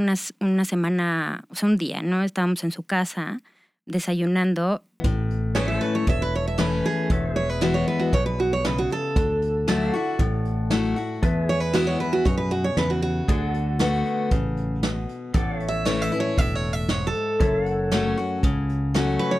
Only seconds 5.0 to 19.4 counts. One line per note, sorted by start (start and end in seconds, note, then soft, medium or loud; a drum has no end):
5.04 5.78 A1 medium
5.04 6.02 A2 medium
5.04 kick loud
5.04 closed hi-hat medium
5.30 closed hi-hat medium
5.55 6.05 E3 medium
5.55 6.05 A3 medium
5.55 6.05 C#4 medium
5.55 6.06 E4 medium
5.55 5.76 G#4 medium
5.55 5.81 B4 medium
5.55 5.68 C#5 medium
5.55 7.10 E5 medium
5.55 snare loud
5.55 closed hi-hat medium
5.68 5.81 E5 medium
5.76 7.09 A4 medium
5.81 5.94 B4 medium
5.81 7.09 C#5 medium
5.81 closed hi-hat medium
5.95 6.07 C#5 medium
6.07 6.81 E1 medium
6.07 7.05 E2 medium
6.07 6.21 E5 medium
6.07 kick loud
6.07 closed hi-hat medium
6.22 6.34 B4 medium
6.33 6.47 C#5 medium
6.33 closed hi-hat medium
6.48 6.59 E5 medium
6.58 7.07 E3 medium
6.58 7.08 A3 medium
6.58 7.08 C#4 medium
6.58 7.08 E4 medium
6.58 6.85 B4 medium
6.58 snare loud
6.58 closed hi-hat medium
6.84 7.10 G#4 medium
6.84 closed hi-hat medium
7.10 7.83 E1 medium
7.10 8.08 E2 medium
7.10 7.31 A4 medium
7.10 7.37 C#5 medium
7.10 9.16 E5 medium
7.10 kick loud
7.10 closed hi-hat medium
7.31 9.15 G#4 medium
7.36 9.16 B4 medium
7.36 7.50 C#5 loud
7.36 closed hi-hat medium
7.50 7.62 B4 medium
7.61 8.11 E3 medium
7.61 8.11 G#3 medium
7.61 8.11 B3 medium
7.61 8.11 E4 medium
7.61 7.75 F#4 medium
7.61 snare loud
7.61 closed hi-hat medium
7.74 7.87 C#5 medium
7.87 8.00 B4 medium
7.87 closed hi-hat medium
8.00 8.13 F#4 medium
8.12 8.86 B1 medium
8.12 8.62 B2 medium
8.12 8.25 C#5 medium
8.12 kick loud
8.12 closed hi-hat medium
8.26 8.39 B4 medium
8.39 8.52 F#4 medium
8.39 closed hi-hat medium
8.53 8.65 C#5 medium
8.65 9.14 C#3 medium
8.65 8.78 B4 medium
8.65 snare loud
8.65 closed hi-hat medium
8.78 8.91 F#4 medium
8.90 9.92 A4 medium
8.90 closed hi-hat medium
9.16 9.90 D2 medium
9.16 10.15 D3 medium
9.16 kick loud
9.16 closed hi-hat medium
9.42 closed hi-hat medium
9.67 9.93 F#3 medium
9.67 9.93 A3 medium
9.67 9.93 E4 medium
9.67 9.92 F#4 loud
9.67 11.22 A4 medium
9.67 11.22 D5 medium
9.67 9.96 E5 medium
9.67 snare loud
9.67 closed hi-hat medium
9.93 10.19 E4 soft
9.93 10.19 F#4 medium
9.93 11.22 F#5 medium
9.93 closed hi-hat medium
10.19 10.93 A1 medium
10.19 11.18 A2 medium
10.19 kick loud
10.19 closed hi-hat medium
10.45 closed hi-hat medium
10.70 10.96 F#3 medium
10.70 10.96 A3 medium
10.70 10.96 E4 medium
10.70 10.95 F#4 medium
10.70 snare loud
10.70 closed hi-hat medium
10.96 11.22 E4 soft
10.96 11.21 F#4 medium
10.96 closed hi-hat medium
11.23 11.96 E2 medium
11.23 12.21 E2 medium
11.23 11.43 A4 medium
11.23 13.27 B4 medium
11.23 13.28 E5 medium
11.23 kick loud
11.23 closed hi-hat medium
11.43 13.27 G#4 medium
11.49 11.60 C#5 medium
11.49 closed hi-hat medium
11.60 11.73 B4 medium
11.74 11.99 E3 medium
11.74 11.99 G#3 medium
11.74 11.99 B3 medium
11.74 11.99 E4 loud
11.74 11.86 F#4 medium
11.74 snare loud
11.74 closed hi-hat medium
11.87 12.00 C#5 medium
12.00 12.26 B3 soft
12.00 12.25 E4 medium
12.00 12.13 B4 medium
12.00 closed hi-hat medium
12.13 12.25 F#4 medium
12.25 12.70 F#2 medium
12.25 12.75 B2 medium
12.25 12.37 C#5 medium
12.25 kick loud
12.25 closed hi-hat medium
12.38 12.51 B4 medium
12.51 12.64 F#4 medium
12.51 closed hi-hat medium
12.64 12.77 C#5 medium
12.77 13.21 E2 medium
12.77 13.27 C#3 medium
12.77 12.90 B4 medium
12.77 snare loud
12.77 closed hi-hat medium
12.90 13.01 F#4 medium
13.02 14.03 F#4 medium
13.02 closed hi-hat medium
13.28 14.02 D2 medium
13.28 13.78 D3 medium
13.28 13.49 G#4 medium
13.28 15.33 D5 medium
13.28 15.33 F#5 medium
13.28 kick loud
13.28 closed hi-hat medium
13.49 15.33 A4 medium
13.54 closed hi-hat medium
13.79 14.29 D3 medium
13.79 14.29 A3 medium
13.79 14.29 B3 loud
13.79 14.30 F#4 medium
13.79 snare loud
13.79 closed hi-hat medium
14.06 closed hi-hat medium
14.31 15.05 A1 medium
14.31 14.80 C#3 medium
14.31 kick loud
14.31 closed hi-hat medium
14.57 closed hi-hat medium
14.83 15.32 B2 medium
14.83 snare loud
14.83 closed hi-hat medium
15.09 closed hi-hat medium
15.34 16.08 A1 medium
15.34 16.32 A2 medium
15.34 17.38 A4 medium
15.34 15.55 D5 medium
15.34 15.61 F#5 medium
15.34 kick loud
15.34 closed hi-hat medium
15.55 17.39 C#5 medium
15.60 17.39 E5 medium
15.60 closed hi-hat medium
15.68 15.85 E5 loud
15.85 16.11 E3 medium
15.85 16.11 A3 loud
15.85 16.11 C#4 loud
15.85 16.11 E4 loud
15.85 16.02 C#5 medium
15.85 snare loud
15.85 closed hi-hat medium
16.02 16.19 E5 loud
16.12 16.38 C#4 medium
16.12 16.37 E4 medium
16.12 closed hi-hat medium
16.20 16.38 C#5 medium
16.37 17.11 E1 medium
16.37 16.87 A2 medium
16.37 16.55 E5 loud
16.37 kick loud
16.37 closed hi-hat medium
16.55 16.73 C#5 medium
16.63 closed hi-hat medium
16.73 16.90 E5 medium
16.89 17.38 G#2 medium
16.89 17.06 C#5 medium
16.89 snare loud
16.89 closed hi-hat medium
17.07 18.57 A4 medium
17.14 closed hi-hat medium
17.40 18.14 F#1 medium
17.40 18.38 F#2 medium
17.40 19.40 A4 medium
17.40 19.40 C#5 medium
17.40 17.67 E5 medium
17.40 kick loud
17.40 closed hi-hat medium
17.66 19.40 F#5 medium
17.66 closed hi-hat medium
17.91 18.16 F#3 medium
17.91 18.17 A3 loud
17.91 18.17 C#4 loud
17.91 18.16 F#4 medium
17.91 snare loud
17.91 closed hi-hat medium
18.18 18.43 C#4 soft
18.18 18.42 F#4 medium
18.18 closed hi-hat medium
18.43 19.16 C#2 medium
18.43 19.40 C#3 medium
18.43 kick loud
18.43 closed hi-hat medium
18.69 closed hi-hat medium
18.94 19.40 F#3 medium
18.94 19.40 A3 medium
18.94 19.40 C#4 medium
18.94 19.40 F#4 loud
18.94 snare loud
18.94 closed hi-hat medium
19.19 19.32 B4 medium
19.19 closed hi-hat medium
19.31 19.40 C#5 medium